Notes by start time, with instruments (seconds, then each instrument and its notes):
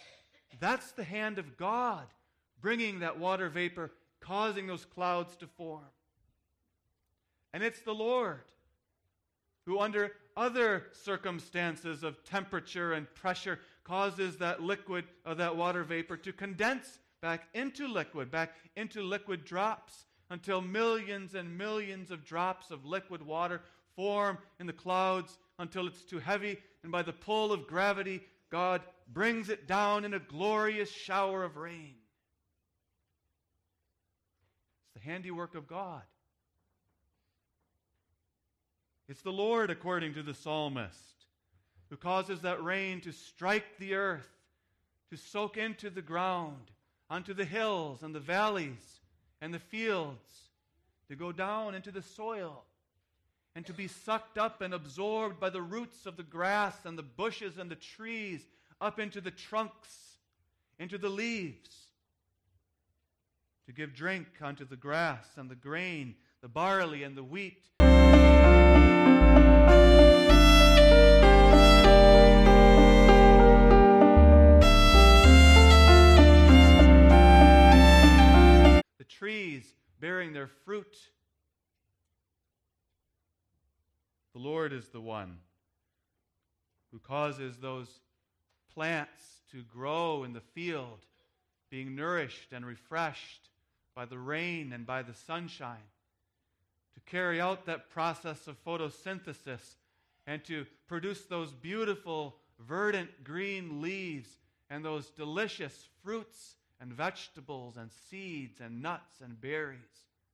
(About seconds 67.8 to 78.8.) Already playing: analog synth bass C2, string quartet F3 C4 D4 A4, grand piano C4 D4 F4, violin C5
67.82 grand piano C4
68.13 grand piano D4
68.44 grand piano F4
68.75 grand piano D4
69.06 grand piano C4
69.21 analog synth bass A1
69.36 grand piano D4
69.67 grand piano F4, violin D5
69.99 grand piano D4
70.29 analog synth bass G1, string quartet G3, grand piano D4, violin E5
70.60 grand piano D5
70.77 violin D5
70.91 string quartet A#4, grand piano A#4
71.23 string quartet A#3, grand piano G4, violin C5
71.53 grand piano D4, violin E5
71.84 analog synth bass F1, grand piano G4, violin D5
72.14 grand piano A#4
72.46 grand piano G4, violin C5
72.77 grand piano D4
73.09 grand piano G4
73.40 grand piano A#4
73.71 grand piano G4
74.01 grand piano D4
74.16 analog synth bass D2
74.32 grand piano D5
74.62 analog synth bass D1, grand piano D5, violin E5
74.93 analog synth bass A#1, grand piano G4
75.23 analog synth bass D2, string quartet F3, grand piano C4, violin F5
75.56 grand piano A4
75.71 violin E5
75.88 grand piano F4
76.17 grand piano D4, violin D5
76.22 string quartet C4
76.29 string quartet A4
76.42 string quartet D4
76.48 grand piano C4, violin F5
76.79 analog synth bass C2, grand piano D4
77.10 grand piano F4, violin G5
77.41 grand piano D4
77.72 grand piano C4, violin A5
78.03 grand piano D4
78.19 violin G5
78.34 grand piano F4
78.65 grand piano D4, violin F5